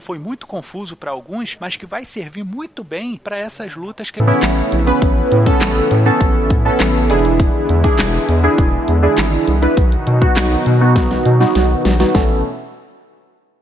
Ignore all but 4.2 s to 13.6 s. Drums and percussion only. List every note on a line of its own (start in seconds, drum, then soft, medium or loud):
4.43 snare medium
4.43 clap loud
4.43 closed hi-hat loud
4.72 closed hi-hat medium
4.87 closed hi-hat soft
5.02 kick loud
5.02 closed hi-hat medium
5.32 closed hi-hat medium
5.46 kick medium
5.61 snare loud
5.61 clap loud
5.61 closed hi-hat medium
5.91 closed hi-hat medium
6.21 kick loud
6.21 closed hi-hat medium
6.50 kick medium
6.50 closed hi-hat medium
6.80 snare medium
6.80 clap loud
6.80 closed hi-hat loud
7.10 closed hi-hat medium
7.25 closed hi-hat medium
7.40 kick loud
7.40 closed hi-hat loud
7.69 closed hi-hat medium
7.84 kick medium
7.99 snare loud
7.99 clap loud
7.99 closed hi-hat medium
8.29 closed hi-hat medium
8.58 kick loud
8.58 closed hi-hat medium
8.88 closed hi-hat medium
9.18 snare medium
9.18 clap loud
9.18 closed hi-hat loud
9.47 closed hi-hat medium
9.63 closed hi-hat medium
9.77 kick loud
9.77 closed hi-hat medium
9.92 closed hi-hat medium
10.07 closed hi-hat medium
10.22 kick medium
10.36 snare loud
10.36 clap loud
10.36 closed hi-hat medium
10.66 closed hi-hat medium
10.96 kick loud
10.96 snare medium
10.96 closed hi-hat medium
11.11 snare medium
11.25 closed hi-hat medium
11.41 snare medium
11.55 snare medium
11.55 closed hi-hat loud
11.85 snare loud
11.85 open hi-hat medium
12.00 snare medium
12.00 closed hi-hat medium
12.15 kick loud
12.15 snare loud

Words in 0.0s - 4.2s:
foi muito confuso para alguns, mas que vai servir muito bem para essas lutas que